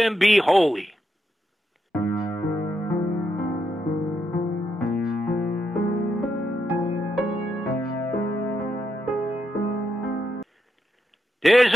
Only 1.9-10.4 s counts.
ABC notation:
X:1
M:6/8
L:1/8
Q:3/8=42
K:Ab
V:1 name="Upright piano" clef=bass
A,, E, F, C E, F, | B,, F, A, D [F,a] [A,d] | C, A, C A A, C |]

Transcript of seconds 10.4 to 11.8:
There's